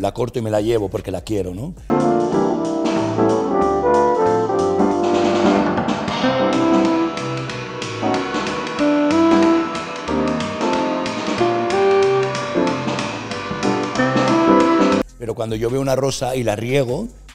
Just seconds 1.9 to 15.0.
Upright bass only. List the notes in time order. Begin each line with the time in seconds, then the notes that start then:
Already playing: F2
2.32 E2
2.63 G#1
2.96 A1
3.29 D#2
3.61 D2
4.14 muted upright bass stroke
4.26 A2
4.58 F#2
4.90 G2
5.55 D2
6.08 muted upright bass stroke
6.20 C2
6.39 muted upright bass stroke
6.52 B1
6.84 D2
7.17 C2
7.49 B1
7.81 A1
8.14 C#2
8.46 D#2
8.78 E2
9.10 G2
9.75 E2
10.07 D#2
10.40 G2
10.59 muted upright bass stroke
10.73 F2
11.05 A2
11.26 muted upright bass stroke
11.37 A#2
11.69 G2
12.02 C2
12.35 G1
12.66 F1
12.99 A1
13.30 G1
13.62 B1
13.95 C2
14.27 D2
14.48 muted upright bass stroke
14.59 E2
14.92 G2